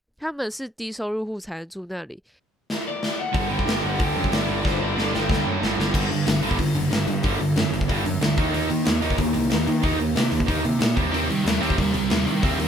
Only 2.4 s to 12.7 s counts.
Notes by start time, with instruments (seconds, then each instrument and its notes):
2.70 snare
2.88 overdriven electric guitar D5
3.03 snare
3.19 overdriven electric guitar F#5
3.33 picked electric bass G1, distorted electric guitar G2 D3 G3, kick, open hi-hat
3.49 picked electric bass G1, distorted electric guitar G2 D3 G3, overdriven electric guitar G5
3.59 kick
3.64 picked electric bass G1, distorted electric guitar G2 D3 G3, open hi-hat
3.69 snare
3.82 picked electric bass G1, distorted electric guitar G2 D3 G3
3.87 overdriven electric guitar F#5
3.98 picked electric bass D2, distorted electric guitar G2 D3 G3, kick, open hi-hat
4.02 overdriven electric guitar G5
4.14 picked electric bass F#2, distorted electric guitar G2 D3 G3
4.24 kick
4.30 picked electric bass G1, distorted electric guitar G2 D3 G3, snare, open hi-hat
4.34 overdriven electric guitar D5
4.46 picked electric bass G1, distorted electric guitar G2 D3 G3
4.62 picked electric bass G1, distorted electric guitar G2 D3 G3, kick
4.66 overdriven electric guitar C5, snare
4.79 picked electric bass G1, distorted electric guitar G2 D3 G3
4.83 overdriven electric guitar D5
4.95 picked electric bass G1, distorted electric guitar G2 D3 G3, snare
5.11 picked electric bass G1, distorted electric guitar G2 D3 G3, overdriven electric guitar G5, snare
5.27 picked electric bass D2, distorted electric guitar G2 D3 G3, kick
5.31 snare
5.44 picked electric bass F#2, distorted electric guitar G2 D3 G3
5.59 picked electric bass G1, distorted electric guitar G2 D3 G3
5.63 snare
5.76 picked electric bass G1, distorted electric guitar G2 D3 G3
5.80 snare
5.92 picked electric bass G1, distorted electric guitar G2 D3 G3, kick, crash
6.09 distorted electric guitar G2 D3, picked electric bass G2, open hi-hat
6.25 picked electric bass G1, distorted electric guitar G2 D3, snare, open hi-hat
6.42 picked electric bass G1, distorted electric guitar G2 D3 G3, open hi-hat
6.51 kick
6.58 picked electric bass G1, distorted electric guitar G2 D3, kick, open hi-hat
6.75 picked electric bass F#1, distorted electric guitar G2 D3, open hi-hat
6.91 picked electric bass G1, distorted electric guitar G2 D3, snare, open hi-hat
7.07 picked electric bass G2, distorted electric guitar G2 D3, open hi-hat
7.23 picked electric bass G1, distorted electric guitar G2 D3 G3, kick, open hi-hat
7.39 picked electric bass G1, distorted electric guitar G2 D3, open hi-hat
7.56 picked electric bass F#2, distorted electric guitar G2 D3, snare, open hi-hat
7.73 picked electric bass G1, distorted electric guitar G2 D3, open hi-hat
7.81 kick
7.88 picked electric bass G1, distorted electric guitar G2 D3 G3, kick, open hi-hat
8.05 picked electric bass F#2, distorted electric guitar G2 D3, open hi-hat
8.21 picked electric bass D2, distorted electric guitar G2 D3, snare, open hi-hat
8.37 picked electric bass D#2, distorted electric guitar D#3 A#3 D#4, kick, open hi-hat
8.53 picked electric bass D#2, distorted electric guitar D#3 A#3 D#4, open hi-hat
8.70 distorted electric guitar D#3 A#3, picked electric bass D#3, open hi-hat
8.85 picked electric bass D#2, distorted electric guitar D#3 A#3, snare, open hi-hat
9.01 picked electric bass D#2, distorted electric guitar D#3 A#3 D#4, open hi-hat
9.10 kick
9.18 picked electric bass D#2, distorted electric guitar D#3 A#3, kick, open hi-hat
9.34 picked electric bass C2, distorted electric guitar D#3 A#3, open hi-hat
9.50 picked electric bass D#2, distorted electric guitar D#3 A#3, snare, open hi-hat
9.66 distorted electric guitar D#3 A#3, picked electric bass D#3, open hi-hat
9.83 picked electric bass D#2, distorted electric guitar D#3 A#3 D#4, kick, open hi-hat
9.99 picked electric bass D#2, distorted electric guitar D#3 A#3, open hi-hat
10.15 picked electric bass C3, distorted electric guitar D#3 A#3, snare, open hi-hat
10.32 picked electric bass D#2, distorted electric guitar D#3 A#3, open hi-hat
10.40 kick
10.48 picked electric bass D#2, distorted electric guitar D#3 A#3 D#4, kick, open hi-hat
10.64 picked electric bass C3, distorted electric guitar D#3 A#3, open hi-hat
10.79 picked electric bass A#2, distorted electric guitar D#3 A#3, snare, open hi-hat
10.96 picked electric bass D#2, distorted electric guitar C3 G3 C4, kick, open hi-hat
11.11 picked electric bass D#2, distorted electric guitar C3 G3 C4, open hi-hat
11.28 distorted electric guitar C3 G3 C4, picked electric bass D#3, open hi-hat
11.45 picked electric bass D#2, distorted electric guitar C3 G3 C4, snare, open hi-hat
11.60 picked electric bass D#2, distorted electric guitar C3 G3 C4, open hi-hat
11.70 kick
11.77 picked electric bass D#2, distorted electric guitar C3 G3 C4, kick, open hi-hat
11.93 picked electric bass C2, distorted electric guitar C3 G3 C4, open hi-hat
12.10 picked electric bass D#2, distorted electric guitar C3 G3 C4, snare, open hi-hat
12.25 distorted electric guitar C3 G3 C4, picked electric bass D#3, open hi-hat
12.41 picked electric bass D#2, distorted electric guitar C3 G3 C4, kick, open hi-hat
12.58 picked electric bass D#2, distorted electric guitar C3 G3 C4, open hi-hat